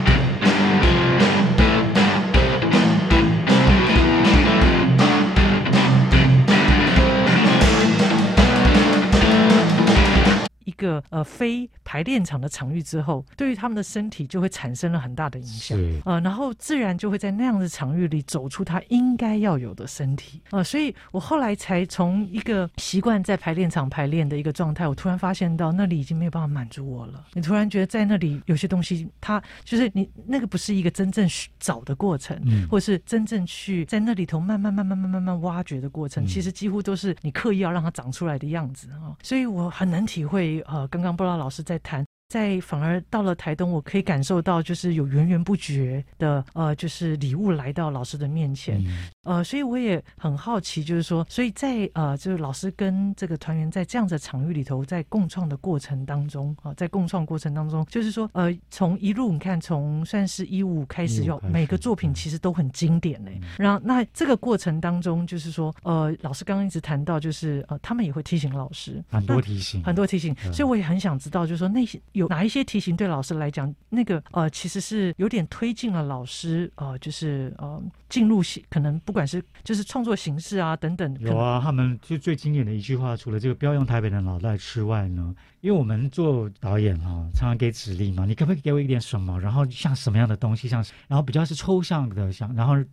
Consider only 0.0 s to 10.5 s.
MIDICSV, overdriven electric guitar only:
0, 0, Header, 1, 3, 480
1, 0, Start_track
1, 0, Key_signature, 0, "minor"
1, 0, Tempo, 377121
1, 103, Time_signature, 4, 2, 24, 8
1, 13340, End_track
2, 0, Start_track
2, 0, Title_t, "Overdriven electric guitar"
2, 0, Program_c, 0, 29
2, 78, Note_on_c, 0, 41, 96
2, 85, Note_on_c, 0, 48, 107
2, 179, Note_off_c, 0, 41, 0
2, 187, Note_off_c, 0, 48, 0
2, 194, Note_on_c, 0, 41, 62
2, 202, Note_on_c, 0, 48, 71
2, 401, Note_off_c, 0, 41, 0
2, 405, Note_off_c, 0, 48, 0
2, 545, Note_on_c, 0, 43, 98
2, 556, Note_on_c, 0, 55, 98
2, 562, Note_on_c, 0, 50, 98
2, 1016, Note_off_c, 0, 43, 0
2, 1022, Note_on_c, 0, 41, 88
2, 1027, Note_off_c, 0, 50, 0
2, 1032, Note_on_c, 0, 48, 90
2, 1044, Note_off_c, 0, 55, 0
2, 1053, Note_on_c, 0, 53, 106
2, 1498, Note_off_c, 0, 41, 0
2, 1503, Note_on_c, 0, 43, 91
2, 1511, Note_off_c, 0, 48, 0
2, 1515, Note_off_c, 0, 53, 0
2, 1516, Note_on_c, 0, 50, 99
2, 1520, Note_on_c, 0, 55, 112
2, 1758, Note_off_c, 0, 43, 0
2, 1761, Note_off_c, 0, 50, 0
2, 1763, Note_on_c, 0, 41, 64
2, 1766, Note_on_c, 0, 48, 66
2, 1767, Note_off_c, 0, 55, 0
2, 1967, Note_off_c, 0, 41, 0
2, 1969, Note_off_c, 0, 48, 0
2, 2026, Note_on_c, 0, 45, 87
2, 2043, Note_on_c, 0, 52, 103
2, 2048, Note_on_c, 0, 57, 106
2, 2244, Note_off_c, 0, 45, 0
2, 2257, Note_off_c, 0, 52, 0
2, 2259, Note_on_c, 0, 45, 57
2, 2271, Note_off_c, 0, 57, 0
2, 2273, Note_on_c, 0, 52, 66
2, 2456, Note_off_c, 0, 45, 0
2, 2462, Note_off_c, 0, 52, 0
2, 2506, Note_on_c, 0, 43, 90
2, 2517, Note_on_c, 0, 50, 99
2, 2519, Note_on_c, 0, 55, 103
2, 2740, Note_off_c, 0, 43, 0
2, 2746, Note_off_c, 0, 50, 0
2, 2747, Note_off_c, 0, 55, 0
2, 2981, Note_on_c, 0, 48, 92
2, 2997, Note_on_c, 0, 55, 108
2, 3001, Note_on_c, 0, 60, 91
2, 3218, Note_off_c, 0, 48, 0
2, 3226, Note_off_c, 0, 55, 0
2, 3228, Note_off_c, 0, 60, 0
2, 3339, Note_on_c, 0, 52, 72
2, 3340, Note_on_c, 0, 45, 68
2, 3440, Note_off_c, 0, 52, 0
2, 3450, Note_off_c, 0, 45, 0
2, 3455, Note_on_c, 0, 52, 90
2, 3474, Note_on_c, 0, 59, 98
2, 3575, Note_off_c, 0, 52, 0
2, 3585, Note_off_c, 0, 59, 0
2, 3594, Note_on_c, 0, 45, 54
2, 3596, Note_on_c, 0, 52, 66
2, 3784, Note_off_c, 0, 45, 0
2, 3785, Note_off_c, 0, 52, 0
2, 3956, Note_on_c, 0, 45, 97
2, 3967, Note_on_c, 0, 52, 115
2, 4056, Note_off_c, 0, 45, 0
2, 4067, Note_off_c, 0, 52, 0
2, 4071, Note_on_c, 0, 45, 64
2, 4083, Note_on_c, 0, 52, 75
2, 4263, Note_off_c, 0, 45, 0
2, 4269, Note_off_c, 0, 52, 0
2, 4420, Note_on_c, 0, 48, 101
2, 4434, Note_on_c, 0, 60, 103
2, 4436, Note_on_c, 0, 55, 104
2, 4658, Note_off_c, 0, 48, 0
2, 4665, Note_off_c, 0, 60, 0
2, 4667, Note_off_c, 0, 55, 0
2, 4705, Note_on_c, 0, 48, 100
2, 4711, Note_on_c, 0, 55, 117
2, 4801, Note_off_c, 0, 48, 0
2, 4804, Note_off_c, 0, 55, 0
2, 4815, Note_on_c, 0, 47, 91
2, 4829, Note_on_c, 0, 54, 95
2, 4916, Note_off_c, 0, 47, 0
2, 4923, Note_off_c, 0, 54, 0
2, 4949, Note_on_c, 0, 45, 90
2, 4958, Note_on_c, 0, 52, 118
2, 5034, Note_off_c, 0, 52, 0
2, 5043, Note_off_c, 0, 45, 0
2, 5050, Note_on_c, 0, 52, 85
2, 5069, Note_on_c, 0, 59, 100
2, 5077, Note_on_c, 0, 64, 107
2, 5385, Note_off_c, 0, 52, 0
2, 5395, Note_off_c, 0, 59, 0
2, 5395, Note_on_c, 0, 45, 96
2, 5400, Note_on_c, 0, 52, 110
2, 5407, Note_off_c, 0, 64, 0
2, 5506, Note_off_c, 0, 45, 0
2, 5509, Note_off_c, 0, 52, 0
2, 5530, Note_on_c, 0, 43, 84
2, 5543, Note_on_c, 0, 50, 97
2, 5634, Note_off_c, 0, 43, 0
2, 5640, Note_off_c, 0, 50, 0
2, 5653, Note_on_c, 0, 45, 96
2, 5675, Note_on_c, 0, 52, 101
2, 5681, Note_on_c, 0, 57, 107
2, 5875, Note_off_c, 0, 45, 0
2, 5884, Note_on_c, 0, 41, 102
2, 5886, Note_off_c, 0, 52, 0
2, 5889, Note_off_c, 0, 57, 0
2, 5894, Note_on_c, 0, 48, 94
2, 5904, Note_on_c, 0, 53, 101
2, 6110, Note_off_c, 0, 41, 0
2, 6115, Note_off_c, 0, 48, 0
2, 6121, Note_off_c, 0, 53, 0
2, 6135, Note_on_c, 0, 41, 60
2, 6144, Note_on_c, 0, 48, 70
2, 6315, Note_off_c, 0, 41, 0
2, 6320, Note_off_c, 0, 48, 0
2, 6374, Note_on_c, 0, 50, 104
2, 6378, Note_on_c, 0, 57, 108
2, 6393, Note_on_c, 0, 62, 102
2, 6595, Note_off_c, 0, 50, 0
2, 6597, Note_off_c, 0, 57, 0
2, 6605, Note_off_c, 0, 62, 0
2, 6830, Note_on_c, 0, 43, 94
2, 6849, Note_on_c, 0, 50, 103
2, 6856, Note_on_c, 0, 55, 101
2, 7063, Note_off_c, 0, 43, 0
2, 7073, Note_off_c, 0, 50, 0
2, 7076, Note_off_c, 0, 55, 0
2, 7202, Note_on_c, 0, 41, 64
2, 7213, Note_on_c, 0, 48, 78
2, 7312, Note_off_c, 0, 48, 0
2, 7316, Note_off_c, 0, 41, 0
2, 7328, Note_on_c, 0, 48, 97
2, 7348, Note_on_c, 0, 55, 102
2, 7432, Note_off_c, 0, 48, 0
2, 7442, Note_off_c, 0, 55, 0
2, 7456, Note_on_c, 0, 48, 68
2, 7458, Note_on_c, 0, 41, 62
2, 7635, Note_off_c, 0, 48, 0
2, 7636, Note_off_c, 0, 41, 0
2, 7800, Note_on_c, 0, 41, 94
2, 7806, Note_on_c, 0, 48, 121
2, 7908, Note_off_c, 0, 41, 0
2, 7911, Note_off_c, 0, 48, 0
2, 7948, Note_on_c, 0, 41, 62
2, 7949, Note_on_c, 0, 48, 68
2, 8121, Note_off_c, 0, 41, 0
2, 8121, Note_off_c, 0, 48, 0
2, 8289, Note_on_c, 0, 43, 102
2, 8296, Note_on_c, 0, 50, 107
2, 8300, Note_on_c, 0, 55, 104
2, 8491, Note_off_c, 0, 43, 0
2, 8506, Note_on_c, 0, 43, 101
2, 8515, Note_off_c, 0, 50, 0
2, 8517, Note_off_c, 0, 55, 0
2, 8533, Note_on_c, 0, 50, 111
2, 8620, Note_off_c, 0, 43, 0
2, 8634, Note_off_c, 0, 50, 0
2, 8657, Note_on_c, 0, 43, 98
2, 8659, Note_on_c, 0, 50, 102
2, 8752, Note_off_c, 0, 43, 0
2, 8757, Note_off_c, 0, 50, 0
2, 8757, Note_on_c, 0, 41, 102
2, 8763, Note_on_c, 0, 48, 101
2, 8860, Note_off_c, 0, 48, 0
2, 8866, Note_off_c, 0, 41, 0
2, 8876, Note_on_c, 0, 48, 94
2, 8896, Note_on_c, 0, 60, 92
2, 8898, Note_on_c, 0, 55, 94
2, 9224, Note_off_c, 0, 48, 0
2, 9234, Note_off_c, 0, 60, 0
2, 9236, Note_off_c, 0, 55, 0
2, 9237, Note_on_c, 0, 41, 89
2, 9249, Note_on_c, 0, 48, 102
2, 9345, Note_off_c, 0, 41, 0
2, 9351, Note_off_c, 0, 48, 0
2, 9366, Note_on_c, 0, 50, 95
2, 9383, Note_on_c, 0, 57, 92
2, 9470, Note_off_c, 0, 50, 0
2, 9478, Note_off_c, 0, 57, 0
2, 9499, Note_on_c, 0, 41, 96
2, 9517, Note_on_c, 0, 48, 110
2, 9520, Note_on_c, 0, 53, 115
2, 9711, Note_off_c, 0, 48, 0
2, 9716, Note_off_c, 0, 41, 0
2, 9716, Note_on_c, 0, 45, 98
2, 9723, Note_off_c, 0, 53, 0
2, 9728, Note_on_c, 0, 52, 106
2, 9742, Note_on_c, 0, 57, 118
2, 9943, Note_off_c, 0, 52, 0
2, 9944, Note_off_c, 0, 45, 0
2, 9957, Note_off_c, 0, 57, 0
2, 9958, Note_on_c, 0, 52, 66
2, 9967, Note_on_c, 0, 45, 59
2, 10144, Note_off_c, 0, 52, 0
2, 10149, Note_off_c, 0, 45, 0
2, 10317, Note_on_c, 0, 45, 76
2, 10318, Note_on_c, 0, 52, 79
2, 10503, Note_off_c, 0, 45, 0
2, 10504, Note_off_c, 0, 52, 0
2, 10664, Note_on_c, 0, 47, 95
2, 10681, Note_on_c, 0, 54, 102
2, 10686, Note_on_c, 0, 59, 98
2, 11017, Note_off_c, 0, 47, 0
2, 11026, Note_off_c, 0, 54, 0
2, 11028, Note_off_c, 0, 59, 0
2, 11033, Note_on_c, 0, 50, 87
2, 11042, Note_on_c, 0, 57, 96
2, 11051, Note_on_c, 0, 62, 102
2, 11381, Note_off_c, 0, 50, 0
2, 11385, Note_off_c, 0, 57, 0
2, 11390, Note_off_c, 0, 62, 0
2, 11732, Note_on_c, 0, 45, 92
2, 11752, Note_on_c, 0, 52, 81
2, 11761, Note_on_c, 0, 57, 92
2, 12193, Note_off_c, 0, 45, 0
2, 12202, Note_off_c, 0, 52, 0
2, 12208, Note_on_c, 0, 45, 68
2, 12217, Note_on_c, 0, 52, 77
2, 12225, Note_off_c, 0, 57, 0
2, 12407, Note_off_c, 0, 45, 0
2, 12412, Note_off_c, 0, 52, 0
2, 12452, Note_on_c, 0, 45, 66
2, 12459, Note_on_c, 0, 52, 78
2, 12551, Note_off_c, 0, 45, 0
2, 12557, Note_off_c, 0, 52, 0
2, 12567, Note_on_c, 0, 45, 64
2, 12572, Note_on_c, 0, 52, 72
2, 12667, Note_on_c, 0, 43, 91
2, 12677, Note_off_c, 0, 45, 0
2, 12678, Note_off_c, 0, 52, 0
2, 12682, Note_on_c, 0, 50, 89
2, 12684, Note_on_c, 0, 55, 97
2, 12884, Note_off_c, 0, 50, 0
2, 12889, Note_on_c, 0, 48, 86
2, 12891, Note_off_c, 0, 55, 0
2, 12906, Note_on_c, 0, 55, 98
2, 12917, Note_off_c, 0, 43, 0
2, 12997, Note_off_c, 0, 48, 0
2, 12997, Note_on_c, 0, 43, 98
2, 13002, Note_on_c, 0, 50, 106
2, 13037, Note_off_c, 0, 55, 0
2, 13123, Note_off_c, 0, 50, 0
2, 13142, Note_off_c, 0, 43, 0
2, 13340, End_track
3, 0, Start_track
3, 0, Title_t, "Muted overdriven electric guitar strokes"
3, 2755, Note_on_c, 9, 29, 61
3, 2883, Note_off_c, 9, 29, 0
3, 3236, Note_on_c, 9, 29, 71
3, 3364, Note_off_c, 9, 29, 0
3, 6632, Note_on_c, 9, 29, 63
3, 6759, Note_off_c, 9, 29, 0
3, 7079, Note_on_c, 9, 29, 67
3, 7206, Note_off_c, 9, 29, 0
3, 11386, Note_on_c, 9, 29, 63
3, 11499, Note_off_c, 9, 29, 0
3, 11499, Note_on_c, 9, 29, 67
3, 11627, Note_off_c, 9, 29, 0
3, 13128, Note_on_c, 9, 29, 61
3, 13255, Note_off_c, 9, 29, 0
3, 13340, End_track
0, 0, End_of_file